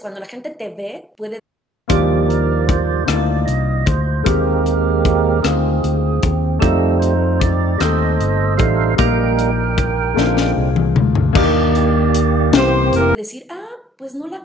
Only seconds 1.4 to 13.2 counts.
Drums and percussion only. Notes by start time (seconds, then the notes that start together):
1.90 kick, closed hi-hat
2.30 closed hi-hat
2.69 kick, closed hi-hat
3.08 cross-stick, closed hi-hat
3.48 closed hi-hat
3.86 kick, closed hi-hat
4.26 kick, closed hi-hat
4.66 closed hi-hat
5.05 kick, closed hi-hat
5.44 cross-stick, closed hi-hat
5.84 closed hi-hat
6.23 kick, closed hi-hat
6.62 kick, closed hi-hat
7.02 closed hi-hat
7.41 kick, closed hi-hat
7.80 cross-stick, closed hi-hat
8.21 closed hi-hat
8.59 kick, closed hi-hat
8.98 kick, closed hi-hat
9.39 closed hi-hat
9.78 kick, closed hi-hat
10.17 snare
10.37 snare
10.76 mid tom
10.96 mid tom
11.15 floor tom
11.35 kick, crash
11.75 closed hi-hat
12.14 closed hi-hat
12.53 snare, closed hi-hat
12.93 closed hi-hat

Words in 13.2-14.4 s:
decir, ah, pues no la